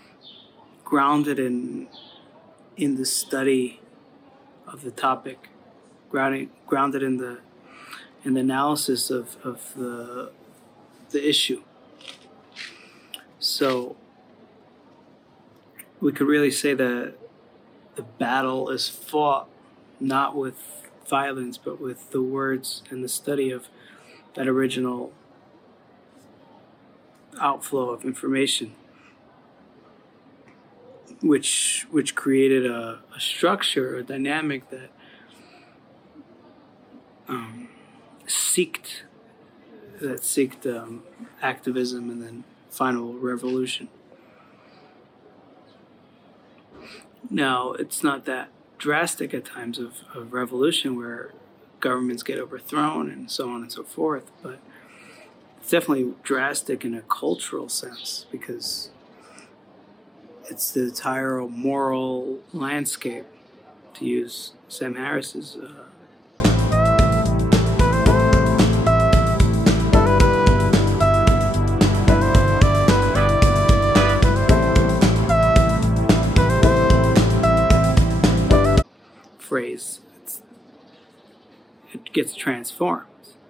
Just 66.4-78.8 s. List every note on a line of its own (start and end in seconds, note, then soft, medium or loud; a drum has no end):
66.40 66.68 A2 medium
66.40 69.90 C3 medium
66.40 78.83 G3 medium
66.40 69.90 A3 medium
66.40 68.02 C4 medium
66.40 68.02 E4 medium
66.40 78.83 E4 medium
66.40 68.02 G4 medium
66.40 68.02 A4 medium
66.40 68.03 E5 medium
66.44 66.64 A1 loud
66.44 snare loud
66.44 clap medium
66.44 tambourine medium
66.59 closed hi-hat medium
66.72 66.91 A1 loud
66.72 67.22 E5 loud
66.72 closed hi-hat medium
66.85 closed hi-hat medium
66.99 67.18 A1 loud
66.99 kick loud
66.99 closed hi-hat medium
67.12 closed hi-hat medium
67.25 67.45 A1 loud
67.25 closed hi-hat medium
67.39 closed hi-hat medium
67.51 67.71 A1 loud
67.51 snare loud
67.51 clap medium
67.51 tambourine medium
67.66 closed hi-hat medium
67.79 67.99 A1 loud
67.79 67.94 B4 loud
67.79 kick loud
67.79 closed hi-hat medium
67.93 68.06 C5 loud
67.93 closed hi-hat medium
68.05 68.25 A1 loud
68.05 68.83 A2 medium
68.05 69.89 C4 medium
68.05 69.90 E4 medium
68.05 69.90 G4 medium
68.05 69.90 A4 medium
68.05 68.56 C5 loud
68.05 69.91 E5 medium
68.05 kick loud
68.05 closed hi-hat medium
68.20 closed hi-hat soft
68.33 68.52 A1 loud
68.33 kick loud
68.33 closed hi-hat medium
68.46 closed hi-hat medium
68.59 68.79 A1 loud
68.59 snare loud
68.59 clap medium
68.59 tambourine medium
68.73 closed hi-hat medium
68.86 69.06 A1 loud
68.86 69.36 E5 loud
68.86 closed hi-hat medium
69.00 closed hi-hat medium
69.13 69.32 A1 loud
69.13 kick loud
69.13 closed hi-hat medium
69.27 closed hi-hat medium
69.40 69.59 A1 loud
69.40 kick loud
69.40 closed hi-hat medium
69.53 closed hi-hat medium
69.66 69.86 A1 loud
69.66 snare loud
69.66 clap medium
69.66 tambourine medium
69.80 closed hi-hat medium
69.92 70.32 G1 loud
69.92 70.70 G2 medium
69.92 74.45 B2 medium
69.92 74.45 D3 medium
69.92 72.03 D4 medium
69.92 72.04 E4 medium
69.92 72.04 G4 medium
69.92 70.08 A4 loud
69.92 72.04 B4 medium
69.92 72.04 E5 medium
69.92 kick loud
69.92 closed hi-hat medium
70.06 70.19 B4 loud
70.06 closed hi-hat medium
70.20 70.70 B4 loud
70.20 kick loud
70.20 closed hi-hat medium
70.33 closed hi-hat soft
70.46 70.66 G1 loud
70.46 kick loud
70.46 closed hi-hat medium
70.60 closed hi-hat medium
70.73 70.93 G1 loud
70.73 snare loud
70.73 clap medium
70.73 tambourine medium
70.87 closed hi-hat medium
71.00 71.20 G1 loud
71.00 71.51 E5 loud
71.00 closed hi-hat medium
71.14 closed hi-hat medium
71.27 71.47 G1 loud
71.27 kick loud
71.27 closed hi-hat medium
71.41 closed hi-hat medium
71.54 71.74 G1 loud
71.54 closed hi-hat medium
71.68 closed hi-hat medium
71.81 72.01 G1 loud
71.81 snare loud
71.81 clap medium
71.81 tambourine medium
71.95 closed hi-hat medium
72.07 72.27 G1 loud
72.07 72.85 G2 medium
72.07 74.18 D4 medium
72.07 74.18 E4 medium
72.07 74.18 G4 medium
72.07 72.23 B4 loud
72.07 74.19 E5 medium
72.07 74.19 B5 medium
72.07 kick loud
72.07 closed hi-hat medium
72.21 72.64 C5 loud
72.21 closed hi-hat medium
72.35 72.54 G1 loud
72.35 kick loud
72.35 closed hi-hat medium
72.48 closed hi-hat soft
72.61 72.81 G1 loud
72.61 72.90 D5 loud
72.61 kick loud
72.61 closed hi-hat medium
72.75 closed hi-hat medium
72.88 73.07 G1 loud
72.88 73.17 B4 loud
72.88 snare loud
72.88 clap medium
72.88 tambourine medium
73.02 closed hi-hat medium
73.15 73.34 G1 loud
73.15 73.27 G3 medium
73.15 73.27 B3 medium
73.15 73.27 E4 medium
73.15 73.27 B4 medium
73.15 74.23 D5 loud
73.15 closed hi-hat medium
73.29 closed hi-hat medium
73.42 73.61 G1 loud
73.42 kick loud
73.42 closed hi-hat medium
73.56 closed hi-hat medium
73.69 73.88 G1 medium
73.69 kick loud
73.69 closed hi-hat medium
73.82 closed hi-hat medium
73.95 74.15 G1 loud
73.95 74.13 G3 loud
73.95 74.13 B3 loud
73.95 74.13 E4 medium
73.95 74.13 B4 loud
73.95 snare loud
73.95 clap medium
73.95 tambourine medium
74.09 closed hi-hat medium
74.22 74.42 G1 loud
74.22 74.38 B4 medium
74.22 kick loud
74.22 closed hi-hat medium
74.36 74.49 C5 medium
74.36 closed hi-hat medium
74.48 74.68 A1 loud
74.48 75.25 A2 medium
74.48 78.47 C3 medium
74.48 76.61 A3 medium
74.48 76.59 C4 medium
74.48 76.59 E4 medium
74.48 76.59 G4 medium
74.48 76.60 A4 medium
74.48 74.99 C5 medium
74.48 76.60 E5 medium
74.48 kick loud
74.48 closed hi-hat medium
74.63 closed hi-hat soft
74.75 74.95 A1 loud
74.75 kick loud
74.75 closed hi-hat medium
74.89 closed hi-hat medium
75.02 75.21 A1 loud
75.02 snare loud
75.02 clap medium
75.02 tambourine medium
75.16 closed hi-hat medium
75.29 75.48 A1 loud
75.29 75.80 E5 loud
75.29 closed hi-hat medium
75.43 closed hi-hat medium
75.56 75.75 A1 loud
75.56 kick loud
75.56 closed hi-hat medium
75.69 closed hi-hat medium
75.82 76.02 A1 loud
75.82 closed hi-hat medium
75.96 closed hi-hat medium
76.09 76.29 A1 loud
76.09 snare loud
76.09 clap medium
76.09 tambourine medium
76.23 closed hi-hat medium
76.36 76.55 A1 loud
76.36 76.51 B4 loud
76.36 kick loud
76.36 closed hi-hat medium
76.50 76.63 C5 loud
76.50 closed hi-hat medium
76.62 76.82 A1 loud
76.62 77.39 A2 medium
76.62 78.46 C4 medium
76.62 78.49 C4 medium
76.62 78.47 E4 medium
76.62 78.47 G4 medium
76.62 78.47 A4 medium
76.62 77.13 C5 loud
76.62 78.48 E5 medium
76.62 kick loud
76.62 closed hi-hat medium
76.76 closed hi-hat soft
76.90 77.09 A1 loud
76.90 kick loud
76.90 closed hi-hat medium
77.04 closed hi-hat medium
77.16 77.36 A1 loud
77.16 snare loud
77.16 clap medium
77.16 tambourine medium
77.30 closed hi-hat medium
77.43 77.63 A1 loud
77.43 77.93 E5 loud
77.43 closed hi-hat medium
77.57 closed hi-hat medium
77.70 77.90 A1 loud
77.70 kick loud
77.70 closed hi-hat medium
77.84 closed hi-hat medium
77.97 78.17 A1 loud
77.97 kick loud
77.97 closed hi-hat medium
78.10 closed hi-hat medium
78.23 78.43 A1 loud
78.23 snare loud
78.23 clap medium
78.23 tambourine medium
78.37 closed hi-hat medium
78.50 78.83 G1 loud
78.50 78.83 G2 medium
78.50 78.83 D3 medium
78.50 78.83 B3 medium
78.50 78.83 D4 medium
78.50 78.83 E4 medium
78.50 78.83 G4 medium
78.50 78.83 B4 medium
78.50 78.67 D5 loud
78.50 78.83 E5 medium
78.50 kick loud
78.50 closed hi-hat medium
78.64 78.78 E5 loud
78.64 closed hi-hat medium
78.77 78.83 E5 loud
78.77 kick loud
78.77 closed hi-hat medium